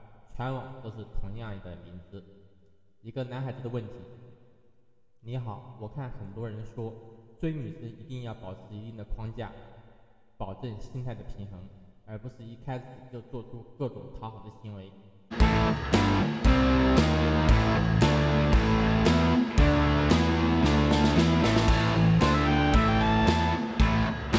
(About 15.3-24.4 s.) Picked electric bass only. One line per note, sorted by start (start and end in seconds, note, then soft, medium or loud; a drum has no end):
15.40 15.65 A1 loud
15.67 muted picked electric bass stroke soft
15.93 16.18 G1 medium
16.20 muted picked electric bass stroke soft
16.44 16.94 C2 loud
16.97 17.46 D#2 loud
17.49 17.74 A1 loud
17.76 18.01 A1 medium
18.02 18.51 D2 medium
18.53 19.02 A1 loud
19.07 19.31 E2 medium
19.58 20.07 D2 loud
20.12 20.61 E2 medium
20.63 21.12 D2 loud
21.16 21.41 E2 medium
21.44 21.67 A1 loud
21.68 21.93 A1 medium
21.95 22.20 A1 medium
22.22 22.71 D2 medium
22.74 23.23 A1 loud
23.27 23.52 E2 medium
23.80 24.04 A1 loud
24.07 muted picked electric bass stroke soft
24.33 24.39 G1 medium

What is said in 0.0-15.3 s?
全网都是同样的名字。一个男孩子的问题：你好，我看很多人说追女生一定要保持一定的框架，保证心态的平衡，而不是一开始就做出各种讨好的行为。